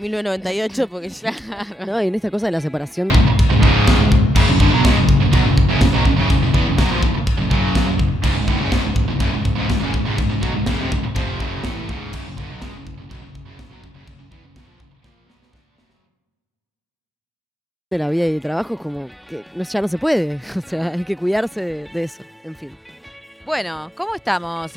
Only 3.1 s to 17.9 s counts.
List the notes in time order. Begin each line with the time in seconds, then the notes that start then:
3.14 C#1 C#2 G#2, kick
3.24 muted picked electric bass stroke, muted overdriven electric guitar stroke, muted distorted electric guitar stroke
3.39 kick, china
3.49 C#1 C#2 G#2
3.60 C#1 C#2 G#2 C#3, kick
3.65 C#2 G#2 C#3
3.87 kick, snare, china
3.98 C#1 C#2 G#2
4.03 C#2 G#2
4.12 kick
4.36 F#1 F#2 C#3, kick, china, crash
4.47 F#1
4.51 F#2 C#3
4.60 G1 G2 D3, kick
4.71 B1 B2
4.75 B2 F#3
4.85 C#2 C#3 G#3, kick, snare, china
4.96 F#1 F#2 C#3
5.09 kick
5.21 F#1 F#2 C#3
5.33 B1 B2 F#3, kick, china
5.46 F#1 F#2 C#3
5.58 kick
5.70 F#1 F#2 C#3
5.81 F#1 F#2 C#3, kick, snare, china
5.95 B1 B2 F#3
6.05 F#1 F#2 C#3, kick
6.20 F#1 F#2 C#3
6.29 F#1 F#2, kick, china
6.33 F#2 C#3
6.44 F#1 F#2 C#3
6.54 E2 E3 B3, kick
6.67 F#1 F#2 C#3
6.78 B1 B2 F#3, kick, snare, china
6.90 A#1 A#2 F3
7.03 F#1 F#2 C#3, kick
7.16 muted overdriven electric guitar stroke, muted distorted electric guitar stroke
7.27 kick, china
7.40 F#1 F#2 C#3
7.51 F#1 F#2 C#3 F#3, kick
7.75 kick, snare, china
7.87 F#1 F#2 C#3
7.99 kick
8.24 C#1 C#2 G#2, kick, crash, china
8.35 C#1 C#2 G#2
8.48 D1 D2 A2, kick
8.59 F#1 F#2 C#3
8.70 G#1 G#2, kick, snare, china
8.74 G#2 D#3
8.83 C#1 C#2 G#2
8.96 kick
9.08 C#1 C#2 G#2
9.20 F#1 F#2 C#3, kick, china
9.31 C#1
9.35 C#2 G#2
9.45 kick
9.55 C#1 C#2 G#2
9.70 C#1 C#2 G#2, kick, snare, china
9.80 F#1 F#2 C#3
9.94 C#1 C#2 G#2, kick
10.05 C#1 C#2 G#2
10.18 C#1 C#2 G#2, kick, china
10.30 C#1 C#2 G#2
10.42 B1 B2 F#3, kick
10.55 C#1 C#2 G#2
10.66 F#1 F#2 C#3, kick, snare, china
10.79 F1 F2 C3
10.92 C#1 C#2 G#2, kick
11.04 muted distorted electric guitar stroke, muted overdriven electric guitar stroke
11.15 F1 F2 C3 F3, kick, china
11.39 F#1 F#2 C#3 F#3, kick
11.44 C#3
11.63 A1 A2 E3 A3, kick, snare, china
11.89 C#1 C#2 G#2 C#3, kick
12.13 F#1 F#2 C#3, kick, china, crash
12.26 F#1 F#2 C#3
12.38 G1 G2 D3, kick
12.51 B1 B2 F#3
12.61 C#2 C#3 G#3, kick, snare, china
12.72 F#1 F#2
12.77 F#2 C#3
12.87 kick
12.97 F#1 F#2 C#3
13.02 F#2 C#3
13.09 B1 B2 F#3, kick, china
13.14 F#3
13.21 F#1 F#2 C#3
13.35 kick
13.45 F#1 F#2
13.49 C#3
13.59 F#1 F#2 C#3, kick, snare, china
13.70 B1 B2 F#3
13.84 F#1 F#2 C#3, kick
13.94 F#1 F#2
13.98 F#2 C#3
14.07 F#1 F#2 C#3, kick, china
14.18 F#1 F#2 C#3
14.31 E2 E3 B3, kick
14.42 F#1 F#2 C#3
14.56 B1 B2 F#3, kick, snare, china
14.66 A#1 A#2 F3
14.80 F#1 F#2 C#3, kick
14.92 muted overdriven electric guitar stroke, muted distorted electric guitar stroke
15.04 A#1 A#2 F3 A#3, kick, snare
15.29 B1 B2 F#3 B3, snare
15.42 snare
15.53 D2 D3 A3 D4, kick, snare
15.75 F#1 F#2 C#3 F#3, snare
15.89 snare